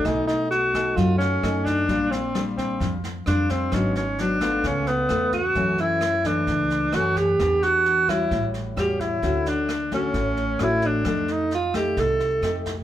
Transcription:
<<
  \new Staff \with { instrumentName = "Alto saxophone" } { \time 4/4 \key b \minor \tempo 4 = 131 dis'8 dis'8 fis'4 f'8 cis'4 d'8~ | d'8 c'4 c'4 r8 d'8 c'8 | cis'8 cis'8 d'4 cis'8 b4 fis'8~ | fis'8 e'4 d'4. fis'8 g'8~ |
g'8 fis'4 e'4 r8 g'8 e'8~ | e'8 d'4 cis'4. e'8 d'8~ | d'8 ees'8 f'8 g'8 a'4. r8 | }
  \new Staff \with { instrumentName = "Nylon-string guitar" } { \time 4/4 \key b \minor << { <a dis' gis'>4. <a dis' gis'>4. <a dis' gis'>4 | <g d' f'>8 r8 <g d' f'>4. r8 <g d' f'>4 | <fis b d'>8 r8 <fis b d'>8 <a b f'>4. <a b eis'>8 r8 | <e a cis'>4 r8 <e a>4. <e a cis'>4 |
<b d'>4. <g cis' fis'>4. <g cis' fis'>4 | <a cis' fis'>4 r8 <a cis' fis'>4. <a cis' fis'>4 | <a ees' g'>4 r8 <a ees' g'>4. <a ees' g'>8 r8 | } \\ { b,2 fis2 | bes,2 f2 | gis,2 cis2 | fis,2 r2 |
e2 a,2 | d2 a,2 | f2 c2 | } >> }
  \new Staff \with { instrumentName = "Upright bass" } { \clef bass \time 4/4 \key b \minor b,,2 fis,4 fis,4 | bes,,2 f,4 f,4 | gis,,2 cis,4 e,4 | fis,2 cis,4 fis,4 |
e,2 a,,4 e,4 | d,2 a,,4 a,,4 | r2 c,4 f,4 | }
  \new DrumStaff \with { instrumentName = "Drums" } \drummode { \time 4/4 <bd ss sn>8 sn8 sn8 <bd ss sn>8 <bd sn>8 sn8 <ss sn>8 <bd sn>8 | <bd sn>8 sn8 <ss sn>8 <bd sn>8 <bd sn>8 sn8 <ss sn>8 <bd sn>8 | <bd ss sn>8 sn8 sn8 <bd ss sn>8 <bd sn>8 sn8 <ss sn>8 <bd sn>8 | <bd sn>8 sn8 <ss sn>8 <bd sn>8 <bd sn>8 sn8 <ss sn>8 <bd sn>8 |
<bd ss sn>8 sn8 sn8 <bd ss sn>8 <bd sn>8 sn8 <ss sn>8 <bd sn>8 | <bd sn>8 sn8 <ss sn>8 <bd sn>8 <bd sn>8 sn8 <ss sn>8 <bd sn>8 | <bd ss sn>8 sn8 sn8 <bd ss sn>8 <bd sn>8 sn8 <ss sn>8 <bd sn>8 | }
>>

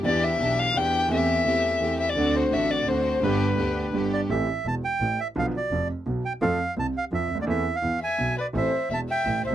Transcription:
<<
  \new Staff \with { instrumentName = "Bandoneon" } { \time 3/4 \key g \mixolydian \tempo 4 = 170 r2. | r2. | r2. | r2 r8 d''8 |
\key a \minor e''4 a''8 g''4 e''8 | f''8 d''4 r4 g''8 | f''4 a''8 f''8 e''8. d''16 | e''8. f''8. gis''4 d''8 |
e''4 a''8 g''4 e''8 | }
  \new Staff \with { instrumentName = "Violin" } { \time 3/4 \key g \mixolydian d''8 e''4 f''8 g''4 | e''2~ e''8 e''16 d''16~ | d''8 c''8 e''8 d''8 c''4 | b'2 r4 |
\key a \minor r2. | r2. | r2. | r4. e''4 b'8 |
c''4 e''8 e''4 c''8 | }
  \new Staff \with { instrumentName = "String section" } { \time 3/4 \key g \mixolydian <d' e' g'>4 <d' e' g'>4 <d' e' g'>4 | <a c' g'>4 <a c' g'>4 <a c' g'>4 | <c' d' fis'>4 <c' d' fis'>4 <c' d' fis'>4 | <b d' g'>4 <b d' g'>4 <b d' g'>4 |
\key a \minor r2. | r2. | r2. | r2. |
r2. | }
  \new Staff \with { instrumentName = "Grand piano" } { \clef bass \time 3/4 \key g \mixolydian <e, e b d' g'>4 <b,, b, e b d' g'>4 <e, e b d' g'>4 | <e, e a c' g'>4 <e, e a c' g'>4 <e, e a c' g'>4 | <d, d a c' fis'>4 <a,, a, d a c' fis'>4 <d, d a c' fis'>4 | <g,, g, d g b g'>4 <d, d g b g'>4 <g,, g, d g b g'>4 |
\key a \minor <a,, a, e a c' g'>8 r8 <e,, e,>8 r8 <a,, a,>8 r8 | <b,, b, d f b f'>8 r8 <f,, f,>8 r8 <b,, b,>8 r8 | <f, f a c' a'>8 r8 <c, c>8 r8 <f, f>8 r32 cis,32 d,32 dis,32 | <e, e a c' a'>8 r8 <e, e>8 r8 <b,, b,>8 r8 |
<a,, a, e a c' a'>8 r8 <e,, e,>8 r8 <a,, a,>8 r32 b,,32 r16 | }
  \new Staff \with { instrumentName = "Double bass" } { \clef bass \time 3/4 \key g \mixolydian e,4 b,,4 e,4 | e,4 e,4 e,4 | d,4 a,,4 d,4 | g,,4 d,4 g,,4 |
\key a \minor a,,8 r8 e,,8 r8 a,,8 r8 | b,,8 r8 f,,8 r8 b,,8 r8 | f,8 r8 c,8 r8 f,8 d,8 | e,8 r8 e,8 r8 b,,8 r8 |
a,,8 r8 e,,8 r8 a,,8 c,8 | }
>>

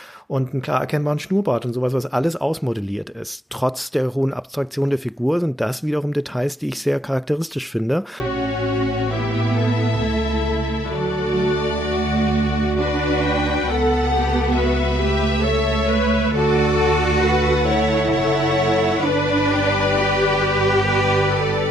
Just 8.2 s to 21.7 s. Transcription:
<<
  \new Staff \with { instrumentName = "Violin section" } { \time 3/4 \key d \major \tempo 4 = 67 cis''4 e''2 | d''2 d''8 g''8 | fis''4 e''2 | d''4 fis''4 fis''4 |
d''2 d''4 | }
  \new Staff \with { instrumentName = "Viola section" } { \time 3/4 \key d \major fis'4 e'4 e'4 | fis'4 fis'4 b'4 | a'8 g'8 fis'8 g'8 a'8 b'8 | a'4 a'2 |
b'2 b'8 a'8 | }
  \new Staff \with { instrumentName = "Violin section" } { \time 3/4 \key d \major fis'4 g'8 a'4. | a'4 fis'4 fis'4 | a'4 b'4 cis''4 | a'4 b'8 cis''8 cis''4 |
b'8 g'4. b'4 | }
  \new Staff \with { instrumentName = "Cello section" } { \time 3/4 \key d \major cis'4 b4 a4 | fis8 a4. d'4 | b4. a4. | fis'4. e'4. |
d'4 g'2 | }
  \new Staff \with { instrumentName = "Double bass section" } { \clef bass \time 3/4 \key d \major a,,2 cis,4 | d,2. | cis,2. | d,2 fis,,4 |
g,,2. | }
>>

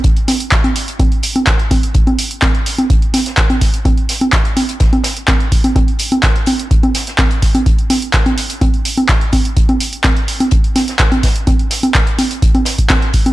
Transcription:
\new DrumStaff \with { instrumentName = "Drums" } \drummode { \time 4/4 \tempo 4 = 126 <hh bd>16 hh16 <cgho hh hho sn>16 hh16 <hc hh bd sn>16 <cgho hh>16 <hh hho>16 hh16 <cgho hh bd>16 hh16 <hh hho>16 <cgho hh>16 <hc hh bd sn>16 hh16 <cgho hh hho bd>16 hh16 | <hh bd>16 <cgho hh>16 <hh hho>16 hh16 <hc cgho hh bd sn>16 hh16 <hh hho>16 <cgho hh>16 <hh bd>16 hh16 <cgho hh hho sn>16 <hh sn>16 <hc hh bd sn>16 <cgho hh>16 <hh hho bd sn>16 hh16 | <cgho hh bd>16 hh16 <hh hho sn>16 <cgho hh>16 <hc hh bd sn>16 hh16 <cgho hh hho>16 hh16 <hh bd sn>16 <cgho hh>16 <hh hho sn>16 hh16 <hc cgho hh bd sn>16 hh16 <hh hho bd>16 <cgho hh>16 | <cgho hh bd>16 hh16 <hh hho>16 <cgho hh>16 <hc hh bd sn>16 hh16 <cgho hh hho>16 hh16 <hh bd>16 <cgho hh>16 <hh hho sn>16 <hh sn>16 <hc cgho hh bd sn>16 hh16 <hh hho bd sn>16 <cgho hh>16 |
<hh bd>16 hh16 <cgho hh hho sn>16 hh16 <hc hh bd sn>16 <cgho hh>16 <hh hho>16 hh16 <cgho hh bd>16 hh16 <hh hho>16 <cgho hh>16 <hc hh bd sn>16 hh16 <cgho hh hho bd>16 hh16 | <hh bd>16 <cgho hh>16 <hh hho>16 hh16 <hc cgho hh bd sn>16 hh16 hho16 <cgho hh>16 <hh bd>16 hh16 <cgho hh hho sn>16 <hh sn>16 <hc hh bd sn>16 <cgho hh>16 <hh hho bd sn>16 hh16 | <cgho hh bd>16 hh16 <hh hho sn>16 <cgho hh>16 <hc hh bd sn>16 hh16 <cgho hh hho>16 hh16 <hh bd>16 <cgho hh>16 <hh hho sn>16 <hh bd>16 <hc cgho hh bd sn>16 hh16 <hh hho bd>16 <cgho hh>16 | }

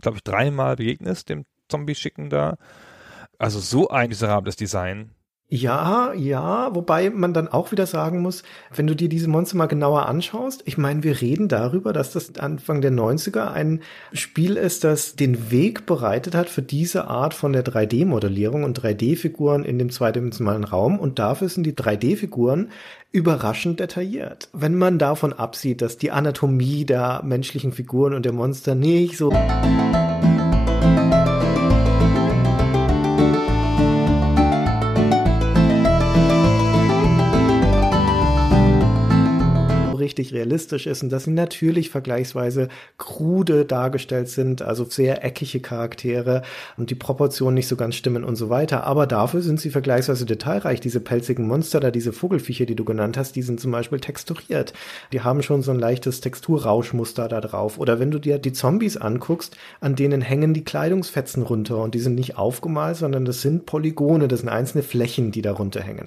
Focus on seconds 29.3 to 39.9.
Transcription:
<<
  \new Staff \with { instrumentName = "Resonator guitar played with a steel bar" } { \time 4/4 \key a \dorian \tempo 4 = 203 e''8 fis''8 a''8 fis''8 e''4 r4 | r8 b'8 c''8 dis''8 e''8 d''8 b'8 d''8 | c''8 b'8 a'8 g'8 a'8 g'8 a'8 g'8 | fis'8 g'8 a'8 a'2~ a'8 |
r4 g''8 f''8 fis''8 a'8 d''8 fis''8 | r8 b'8 c''8 dis''8 e''8 d''8 b'8 d''8 | c''8 b'8 a'8 g'8 a'8 g'8 a'8 g'8 | \tuplet 3/2 { b'8 d''8 g''8 } b''8 b''2~ b''8 |
r1 | }
  \new Staff \with { instrumentName = "Five-string banjo" } { \time 4/4 \key a \dorian a8 a'8 e'8 a8 a'8 a8 e'8 a'8 | a8 e'8 e'8 a'8 a8 e'8 a8 e'8 | a8 e'8 e'8 a'8 a8 e'8 a8 e'8 | fis'4 fis'8 a'8 fis'8 a8 fis'8 d'8 |
d'8 fis'8 a'8 a8 a'8 fis'8 a8 d'8 | e'4 a'8 e'8 e'8 a'8 a8 e'8 | a8 e'8 e'8 a'8 a8 e'8 a8 e'8 | g'8 b8 a'8 g'8 d'8 a'8 b8 g'8 |
e'8 e'8 a'8 a8 a'8 e'8 a8 e'8 | }
  \new Staff \with { instrumentName = "Fiddle" } { \time 4/4 \key a \dorian c'2.~ c'8 r8 | c'1~ | c'1 | d'1~ |
d'2.~ d'8 r8 | e'1~ | e'1 | d'1 |
c'2.~ c'8 r8 | }
  \new Staff \with { instrumentName = "Steel-string acoustic guitar" } { \time 4/4 \key a \dorian << { r4 <e a c' e'>4 r4 <e a c' e'>8 <c' e'>8 | r4 <e a c' e'>8 <c' e'>8 r4 <e a c' e'>8 <c' e'>8 | r4 <e a c' e'>8 <c' e'>8 r2 | r4 <d a d' fis'>8 <d' fis'>8 r4 <d a d' fis'>4 |
r4 <d a d' fis'>4 r4 <d a d' fis'>8 <d' fis'>8 | r4 <e a c' e'>4 r4 <e a c' e'>4 | r4 <e a c' e'>8 <c' e'>8 r4 <e a c' e'>4 | r4 <d g b g'>4 r4 <d g b g'>4 |
r4 <e a c' e'>8 <c' e'>8 r4 <e a c' e'>8 <c' e'>8 | } \\ { a,2 e,2 | a,2 e,2 | a,2 b,4 c4 | d2 a,2 |
d2 a,2 | a,2 e,2 | a,2 e,2 | g,2 d2 |
a,2 e,2 | } >> }
  \new Staff \with { instrumentName = "Upright bass" } { \clef bass \time 4/4 \key a \dorian a,,2 e,2 | a,,2 e,,2 | a,,2 b,,4 c,4 | d,2 a,,2 |
d,2 a,,2 | a,,2 e,,2 | a,,2 b,,4 a,,4 | g,,4 d,4 c,4 b,,4 |
a,,2 e,,2 | }
>>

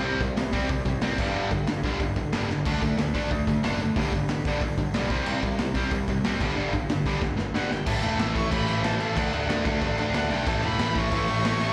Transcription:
<<
  \new Staff \with { instrumentName = "Erhu" } { \time 4/4 \key g \major \tempo 4 = 184 r1 | r1 | r1 | r1 |
r1 | r2. fis''8 g''8 | \key a \mixolydian a''4 r8 cis'''8 b''4 a''8 a''8 | fis''4 r2 fis''8 g''8 |
a''8 b''4 cis'''2~ cis'''8 | }
  \new Staff \with { instrumentName = "Distorted electric guitar" } { \clef bass \time 4/4 \key g \major <c g c'>8 <c g>8 <c g>8 <c g c'>8 <c g>8 <c g>8 <c g c'>8 <g, d g>8 | <g, d g>8 <g, d>8 <g, d>8 <g, d g>8 <g, d>8 <g, d>8 <g, d g>8 <g, d>8 | <d a d'>8 <d a>8 <d a>8 <d a d'>8 <d a>8 <d a>8 <d a d'>8 <d a>8 | <g, d g>8 <g, d>8 <g, d>8 <g, d g>8 <g, d>8 <g, d>8 <g, d g>8 <c g c'>8 |
<c g c'>8 <c g>8 <c g>8 <c g c'>8 <c g>8 <c g>8 <c g c'>8 <g, d g>8 | <g, d g>8 <g, d>8 <g, d>8 <g, d g>8 <g, d>8 <g, d>8 <g, d g>8 <g, d>8 | \key a \mixolydian <a, e a>8 <a, e a>8 <a, e a>8 <a, e a>8 <a, e a>8 <a, e a>8 <a, e a>8 <a, e a>8 | <d a d'>8 <d a d'>8 <d a d'>8 <d a d'>8 <d a d'>8 <d a d'>8 <d a d'>8 <d a d'>8 |
<a, e a>8 <a, e a>8 <a, e a>8 <a, e a>8 <a, e a>8 <a, e a>8 <a, e a>8 <a, e a>8 | }
  \new Staff \with { instrumentName = "Picked electric bass" } { \clef bass \time 4/4 \key g \major c,8 c,8 c,8 c,8 c,8 c,8 c,8 g,,8 | g,,8 g,,8 g,8 g,,8 g,,8 g,,8 g,,8 g,,8 | d,8 d,8 d,8 d,8 d,8 d,8 fis,,4 | g,,8 g,,8 g,8 g,,8 g,,8 g,,8 b,,8 c,8 |
c,8 c,8 c,8 c,8 c,8 c,8 c,8 g,,8 | g,,8 g,,8 g,8 g,,8 g,,8 g,,8 g,,8 g,,8 | \key a \mixolydian a,,8 e,,8 a,,8 a,,8 a,,8 a,,8 a,,8 a,,8 | d,8 d,8 d,8 d,8 a,,8 d,8 d,8 b,,8 |
a,,8 e,,8 a,,8 a,,8 a,,8 a,,8 a,,8 a,,8 | }
  \new DrumStaff \with { instrumentName = "Drums" } \drummode { \time 4/4 r8 <hho bd>8 <hho sn>8 <hho bd>8 <hho bd>8 <hho bd>8 <hho sn>8 <cymc bd>8 | r8 <hho bd>8 <hho sn>8 <hho bd>8 <hho bd>8 <hho bd>8 <hho sn>8 sn8 | <cymc bd>8 <hho bd>8 <hho sn>8 <hho bd>8 <hho bd>8 <hho bd>8 <hho sn>8 hho8 | <hho bd>8 <hho bd>8 <hho sn>8 <hho bd>8 <hho bd>8 <hho bd>8 <hho sn>8 <hho bd>8 |
cymc8 <hho bd>8 <hho sn>8 <hho bd>8 <hho bd>8 <hho bd>8 <hho sn>8 <cymc bd>8 | r8 <hho bd>8 <hho sn>8 <hho bd>8 <bd sn>8 sn8 sn8 sn8 | <cymc bd>8 cymc8 <cymc sn>8 <cymc bd>8 <cymc bd>8 cymc8 <cymc sn>8 cymc8 | <cymc bd>8 cymc8 <cymc sn>8 <cymc bd>8 <cymc bd>8 cymc8 <cymc sn>8 cymc8 |
<cymc bd>8 cymc8 <cymc sn>8 <cymc bd>8 <cymc bd>8 cymc8 <cymc sn>8 cymc8 | }
>>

